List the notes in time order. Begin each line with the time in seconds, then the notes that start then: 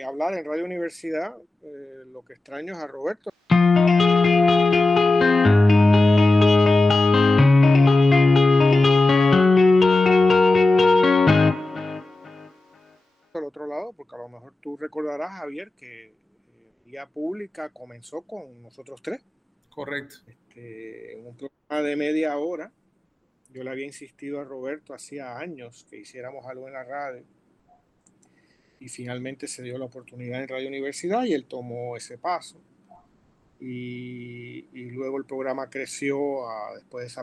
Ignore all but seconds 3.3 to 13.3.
3.51 F3
3.76 D#4
3.87 F4
4.00 G#4
4.24 F4
4.48 G#4
4.73 F4
4.97 G#4
5.21 C4
5.45 G#2
5.69 D#4
5.94 G#4
6.18 D#4
6.42 G#4
6.66 D#4
6.91 G#4
7.14 C4
7.39 C#3
7.63 D#4
7.75 F4
7.87 G#4
8.12 F4
8.36 G#4
8.60 D#4
8.73 F4
8.84 G#4
9.09 C#4
9.33 F#3
9.57 F#4
9.82 A#4
10.06 F#4
10.30 A#4
10.55 F#4
10.79 A#4
11.03 C#4
11.27 G#2 D#3 G#3 C4 D#4 G#4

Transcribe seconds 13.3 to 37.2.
del otro lado, porque a lo mejor tú recordarás, Javier, que Vía Pública comenzó con nosotros tres. Correcto. Este, en un programa de media hora. Yo le había insistido a Roberto hacía años que hiciéramos algo en la radio y finalmente se dio la oportunidad en Radio Universidad y él tomó ese paso. Y, luego el programa creció después de esa